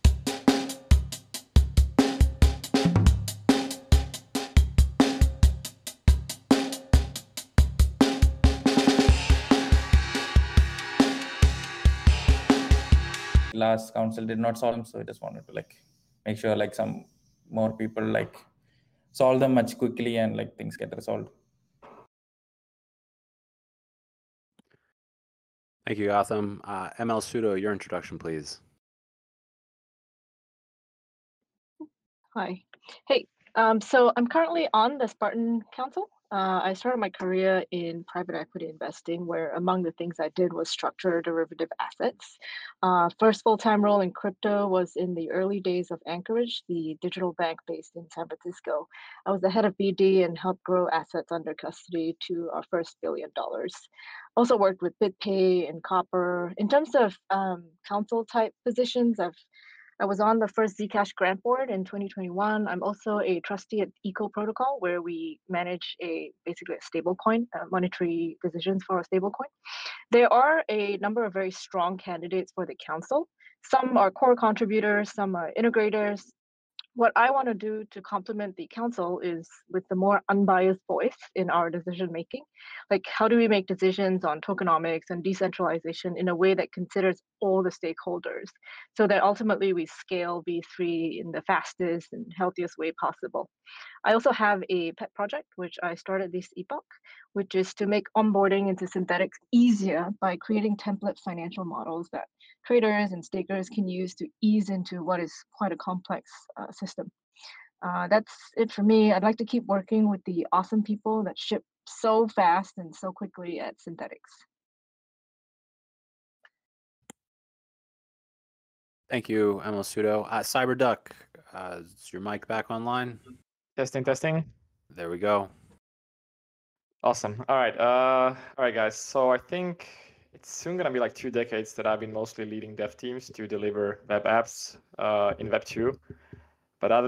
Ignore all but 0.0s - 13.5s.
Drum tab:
CC |--------------|--------------|--------------|--------------|
RD |--------------|--------------|--------------|--------------|
HH |x-x-x-x-x-x-x-|x-x-x-x-x-x---|x-x-x-x-x-x-x-|x-x-x-x-x-x-x-|
SD |--o-o---------|----o---o--o--|----o---o---o-|----o---------|
T2 |--------------|------------o-|--------------|--------------|
FT |--------------|-------------o|--------------|--------------|
BD |o-------o-----|o-o---o-o-----|o-------o-----|o-o---o-o-----|

CC |--------------|--------------|x-------------|--------------|
RD |--------------|--------------|--x-x-x-x-x-x-|x-x-x-x-x-x-x-|
HH |x-x-x-x-x-x-x-|x-x-x-x-------|--------------|--------------|
SD |----o---o-----|----o---o-oooo|--o-o-o---o---|----o---o-----|
T2 |--------------|--------------|--------------|--------------|
FT |--------------|--------------|--------------|--------------|
BD |o-------o-----|o-o---o-o-----|o-o---o-o---o-|o-------o---o-|

CC |x-------------|
RD |--x-x-x-x-x-x-|
HH |--------------|
SD |--o-o-o-------|
T2 |--------------|
FT |--------------|
BD |o-o---o-o---o-|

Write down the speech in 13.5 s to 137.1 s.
last council did not solve them. So I just wanted to like make sure like some more people like solve them much quickly and like things get resolved. Thank you, Gautham. Uh, ML Sudo, your introduction, please. Hi. Hey, um, so I'm currently on the Spartan Council. Uh, I started my career in private equity investing, where among the things I did was structure derivative assets. Uh, first full time role in crypto was in the early days of Anchorage, the digital bank based in San Francisco. I was the head of BD and helped grow assets under custody to our first billion dollars. Also worked with BitPay and Copper. In terms of um, council type positions, I've I was on the first Zcash grant board in 2021. I'm also a trustee at Eco Protocol, where we manage a basically a stablecoin, uh, monetary decisions for a stablecoin. There are a number of very strong candidates for the council. Some are core contributors, some are integrators, what I want to do to complement the council is with the more unbiased voice in our decision making. Like, how do we make decisions on tokenomics and decentralization in a way that considers all the stakeholders so that ultimately we scale V3 in the fastest and healthiest way possible? I also have a pet project, which I started this epoch, which is to make onboarding into Synthetix easier by creating template financial models that traders and stakers can use to ease into what is quite a complex uh, system. Uh, that's it for me. I'd like to keep working with the awesome people that ship so fast and so quickly at Synthetix. Thank you, ML Sudo. Uh, CyberDuck, uh, is your mic back online? Testing, testing. There we go. Awesome. All right. Uh, all right, guys. So I think it's soon going to be like two decades that I've been mostly leading dev teams to deliver web apps uh, in Web 2. But other